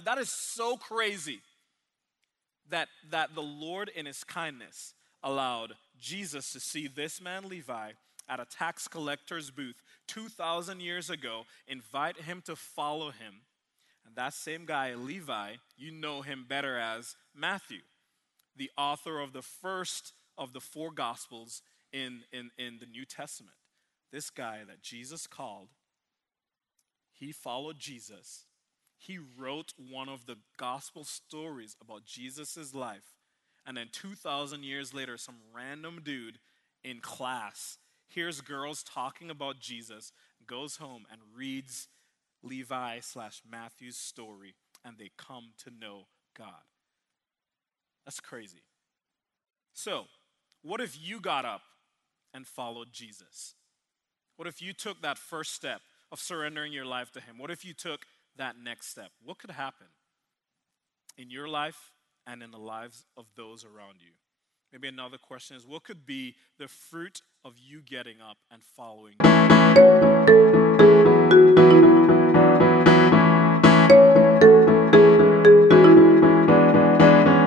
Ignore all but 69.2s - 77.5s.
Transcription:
X:1
M:4/4
L:1/16
Q:1/4=116
K:A
V:1 name="Marimba"
z4 c4 A4 G4 | F2 F E4 z8 z | z4 c4 A4 G4 | G2 F E4 z8 z |]
V:2 name="Grand piano"
[E,A,CE]2 [E,A,CE]2 [E,A,CF]2 [E,A,CE]2 [E,A,CE]2 [E,A,CE]2 [E,A,CE]2 [E,F,B,E]2- | [E,F,B,E]2 [E,F,B,E]2 [E,F,B,E]2 [E,F,B,E]2 [E,F,B,D]2 [E,F,B,E]2 [E,F,B,E]2 [E,A,CE]2- | [E,A,CE]2 [E,A,CE]2 [E,A,CE]2 [E,A,CE]2 [E,A,CF]2 [E,A,CE]2 [E,A,CE]2 [E,G,CE]2- | [E,G,CE]2 [E,G,CE]2 [E,G,CE]2 [E,G,CE]2 [E,G,B,D]2 [E,G,B,D]2 [E,G,B,D]2 [E,G,B,C]2 |]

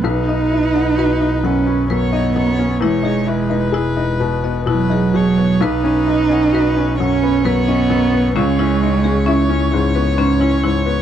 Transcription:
X:1
M:3/4
L:1/16
Q:1/4=66
K:B
V:1 name="Viola"
B8 c2 c2 | c2 B6 B2 c2 | B4 B2 c6 | c12 |]
V:2 name="Marimba"
B d z f B z f b B d d z | E G z B E z B d E G G z | B d z f B z f b B d d z | C E z G C z G B C E E z |]
V:3 name="Upright piano"
B,,, D E D F D F,, C F,, D F,, C | E,, D E D G D B,, B, B,, D B,, B, | B,,, C D C F C F,, B, F,, C F,, B, | C,, C D C E C G,, B, G,, C G,, B, |]
V:4 name="Cello"
D6 C2 B,4 | G,6 z2 F,4 | D6 C2 B,4 | G,6 z6 |]
V:5 name="Double bass" clef=bass
B,,,12 | E,,,12 | B,,,12 | C,,12 |]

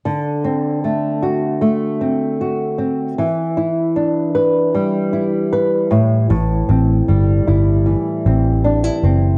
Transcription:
X:1
M:4/4
L:1/16
Q:1/4=77
K:Dmix
V:1 name="Nylon-string guitar"
D,2 C2 A,2 F2 A,2 C2 F2 C2 | E,2 E2 D2 B2 G,2 E2 B2 A,,2 | A,,2 C2 G,2 E2 E,2 C2 D E C2 |]
V:2 name="Picked electric bass" clef=bass
z16 | z16 | A,,,2 A,,,2 G,,,2 G,,,3 z A,,,4 F,,,2 |]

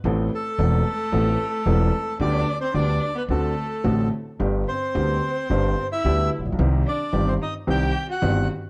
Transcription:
X:1
M:4/4
L:1/16
Q:1/4=110
K:G
V:1 name="Bandoneon"
z2 A12- A2 | d3 c d3 B A6 z2 | z2 c8- c e3 z2 | z2 d3 c _e2 g3 f3 z2 |]
V:2 name="Violin"
z2 A,12- A,2 | D3 C D3 B, A,6 z2 | z2 C8- C E3 z2 | z2 D3 C _E2 G3 F3 z2 |]
V:3 name="Upright piano" clef=bass
[A,,,A,,E,B,CA]2 z2 [E,,,E,,E,B,CA]2 z2 [A,,,A,,E,B,CA]2 z2 [E,,,E,,E,B,CA]2 z2 | [D,,D,G,B,G]2 z2 [D,,D,G,B,G]2 z2 [D,,D,A,CF]2 z2 [A,,,A,,D,A,CF]2 z2 | [G,,,G,,D,G,B,G]2 z2 [D,,D,G,B,G]2 z2 [G,,,G,,D,G,B,G]2 z2 [D,,D,G,B,G]2 z/2 A,,,/2 _B,,,/2 =B,,,/2 | [C,,C,_E,G,CG]2 z2 [G,,,G,,E,G,CG]2 z2 [C,,C,E,G,CG]2 z2 [G,,,G,,E,G,CG]2 z2 |]
V:4 name="Upright bass" clef=bass
A,,,3/2 z2 z/2 E,,,3/2 z2 z/2 A,,,3/2 z2 z/2 E,,,3/2 z2 z/2 | D,,3/2 z2 z/2 D,,3/2 z2 z/2 D,,3/2 z2 z/2 A,,,3/2 z2 z/2 | G,,,3/2 z2 z/2 D,,3/2 z2 z/2 G,,,3/2 z2 z/2 D,,3/2 z A,,,/2 _B,,,/2 =B,,,/2 | C,,3/2 z2 z/2 G,,,3/2 z2 z/2 C,,3/2 z2 z/2 G,,,3/2 z2 z/2 |]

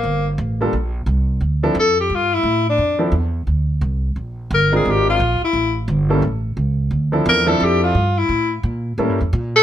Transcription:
X:1
M:4/4
L:1/8
Q:"Swing" 1/4=174
K:Dm
V:1 name="Tenor saxophone"
B, z6 z | z2 A G F E2 D- | D z6 z | z2 B _A G F2 E- |
E z6 z | z2 B A G F2 E- | E z6 A |]
V:2 name="Grand piano"
z3 [G,B,DFA] z4 | z [F,CDEA] z6 | z [F,CDEA] z6 | z3 [_A,CDFB]3 z2 |
z3 [G,B,^CEA] z4 | z [F,CDEA]2 [F,CDEA]3 z2 | z4 [G,B,^CEA] z3 |]
V:3 name="Upright bass" clef=bass
G,,,2 A,,,2 B,,,2 C,,2 | D,,2 F,,2 G,,2 A,,2 | F,,2 E,,2 D,,2 C,,2 | B,,,2 G,,,2 _A,,,2 B,,, z |
A,,,2 G,,,2 A,,,2 ^C,,2 | D,,2 E,,2 F,,2 G,,2 | A,,2 B,,2 (3A,, G,, E,, B,,2 |]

